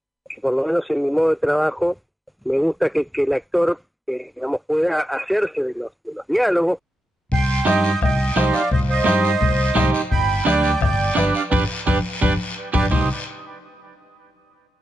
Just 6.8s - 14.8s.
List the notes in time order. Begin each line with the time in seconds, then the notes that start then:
7.32 C2 G5 C6, bombo low, long guiro
7.65 G2 D#4 G4 C5 D#5 G5, bombo rim, high conga, short guiro
7.84 short guiro
8.01 C2 D#5 G5, bombo low, bombo rim, low conga, long guiro
8.36 C2 D#4 G4 C5 D#5, bombo rim, high conga, short guiro
8.53 D5 F5, short guiro
8.71 C2 C5 D#5, bombo low, low conga, long guiro
8.90 C5 D#5
9.05 G2 D#4 G4 C5, bombo rim, high conga, short guiro
9.25 short guiro
9.41 C2, bombo low, low conga, long guiro
9.75 C2 D#4 G4 C5, bombo low, bombo rim, high conga, low conga, short guiro
9.94 short guiro
10.11 G1 G5 B5, bombo low, long guiro
10.45 D2 D4 G4 B4 D5 G5, bombo rim, high conga, short guiro
10.64 high conga, short guiro
10.81 G1 D5 G5, bombo low, bombo rim, low conga, long guiro
11.15 G1 D4 G4 B4 D5, bombo rim, high conga, short guiro
11.35 D5 F5, short guiro
11.51 G1 D4 G4 B4 D5 G5, bombo low, high conga, long guiro
11.86 G1 D4 G4 B4 D5 G5, bombo low, high conga, long guiro
12.21 G1 D4 G4 B4 D5 G5, bombo low, high conga, long guiro
12.73 G1 D4 G4 B4 D5 G5, bombo low, high conga, long guiro
12.91 C2 D#4 G4 C5 D#6, bombo low, low conga, long guiro